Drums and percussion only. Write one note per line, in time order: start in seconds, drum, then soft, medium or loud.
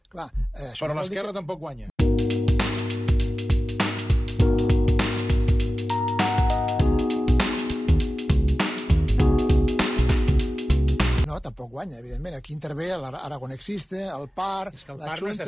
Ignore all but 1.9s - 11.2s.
1.99 kick medium
1.99 closed hi-hat medium
2.19 closed hi-hat soft
2.30 closed hi-hat medium
2.48 kick medium
2.48 closed hi-hat medium
2.60 snare loud
2.60 clap medium
2.60 closed hi-hat medium
2.78 closed hi-hat soft
2.90 closed hi-hat medium
3.08 kick medium
3.08 closed hi-hat medium
3.20 closed hi-hat medium
3.38 closed hi-hat soft
3.50 kick medium
3.50 closed hi-hat medium
3.69 closed hi-hat soft
3.80 snare medium
3.80 clap medium
3.80 closed hi-hat medium
3.99 closed hi-hat medium
4.10 kick medium
4.10 closed hi-hat medium
4.28 closed hi-hat soft
4.40 kick loud
4.40 closed hi-hat medium
4.58 closed hi-hat soft
4.70 kick medium
4.70 closed hi-hat medium
4.88 kick medium
4.88 closed hi-hat medium
4.99 snare loud
4.99 clap medium
4.99 closed hi-hat medium
5.18 closed hi-hat soft
5.30 kick medium
5.30 closed hi-hat medium
5.48 kick loud
5.48 closed hi-hat medium
5.60 closed hi-hat medium
5.78 closed hi-hat soft
5.90 closed hi-hat medium
6.08 closed hi-hat soft
6.19 snare medium
6.19 clap medium
6.19 closed hi-hat medium
6.38 kick medium
6.38 closed hi-hat medium
6.50 closed hi-hat medium
6.68 closed hi-hat soft
6.80 kick loud
6.80 closed hi-hat medium
6.99 closed hi-hat soft
7.10 closed hi-hat medium
7.28 kick medium
7.28 closed hi-hat medium
7.40 snare loud
7.40 clap medium
7.40 closed hi-hat medium
7.59 closed hi-hat soft
7.70 closed hi-hat medium
7.88 kick medium
7.88 closed hi-hat medium
8.00 closed hi-hat medium
8.18 closed hi-hat soft
8.30 kick medium
8.30 closed hi-hat medium
8.48 closed hi-hat soft
8.60 snare medium
8.60 clap medium
8.60 closed hi-hat medium
8.78 closed hi-hat soft
8.90 kick medium
8.90 closed hi-hat medium
9.08 closed hi-hat medium
9.20 kick loud
9.20 closed hi-hat medium
9.39 closed hi-hat soft
9.50 kick medium
9.50 closed hi-hat medium
9.68 closed hi-hat medium
9.79 snare loud
9.79 clap medium
9.79 closed hi-hat medium
9.98 closed hi-hat soft
10.09 kick medium
10.09 snare medium
10.09 closed hi-hat medium
10.28 kick medium
10.28 closed hi-hat medium
10.40 closed hi-hat medium
10.58 closed hi-hat medium
10.70 closed hi-hat medium
10.88 closed hi-hat soft
11.00 snare loud
11.00 clap medium
11.00 closed hi-hat medium
11.18 kick medium
11.18 closed hi-hat medium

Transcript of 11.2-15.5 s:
No, tampoc guanya, evidentment. Aquí intervé l'Aragon Existe, el PAR, És que el la PAR no és Junta...